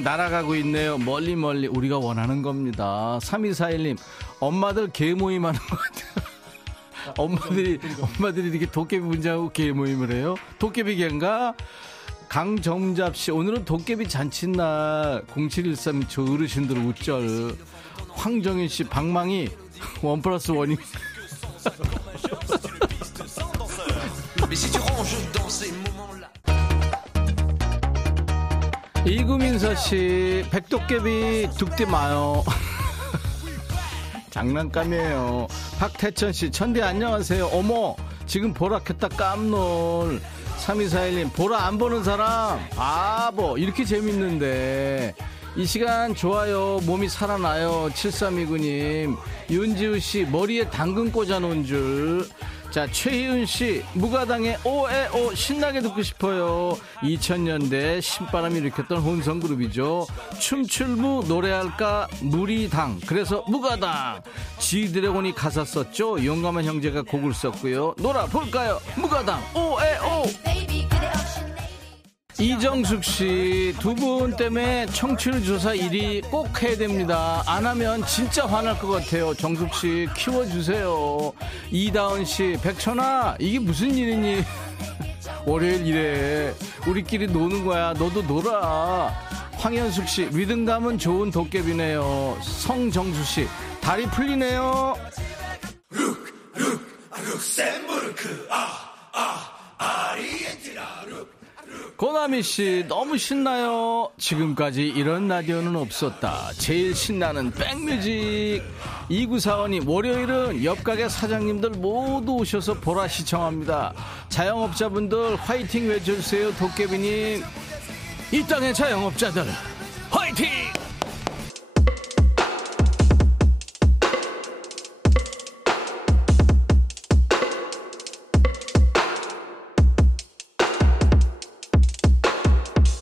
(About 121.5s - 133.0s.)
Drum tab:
HH |x-----------x-----------x---x---x---x-----------x-----------x---x---x---x---x---x---o-----------|x-----------x-----------x---x---x---x-----------x-----------x-----------x-----------x---x---x---|x-----------x---x---x---x---x---x---x-----------x-----------x-----------x-----------o-----------|x-----------x-----------x---x---x---x-----------x-----------x-----------x-----------x---x---x---|
CP |------------------------------------------------x-----------------------------------------------|------------------------------------------------x-----------------------------------------------|------------------------------------------------x-----------------------------------------------|------------------------------------------------x-----------------------------------------------|
SD |------------------r-----------------------------o-----------------------------------------------|------------------------------------------------o-----r-----------------------------------------|------------------r-----------------------------o-----------------------------------------------|------------------------------------------------o-----r-----------------------------------------|
BD |------------o-----------------------o-----------------------------------o-----------o-----o-----|o-----------o-----------------------o-----------------------------------------------------------|------------o-----------------------------------------------------------o-----------o-----o-----|o-----------o-----------------------o-----------------------------------------------------------|

HH |x-----------x-----------x---x---x---x-----------x-----------x---x---x---------------------------|x-----------x-----------x-----------x-----------x---x---x---x-----------x-----------x-----------|x-----------x-----------x--x--x--x--x-----------x-----------x-----------x-----------o-----------|
CP |------------------------------------------------x-----------------------------------------------|------------------------------------------------x-----------------------------------------------|------------------------------------------------x-----------------------------------------------|
SD |------------------r-----------------------------o-----------------------------------------------|------------------------------------------------o-----------------------------------------------|------------------------------------------------o-----------------------------------------------|
BD |------------o-----------------------o-----------------------------------------------------------|o-----------o-----------------------------------------------o-----------o-----o-----------------|------------------o-----------------o-----------------------o-----------------o-----------------|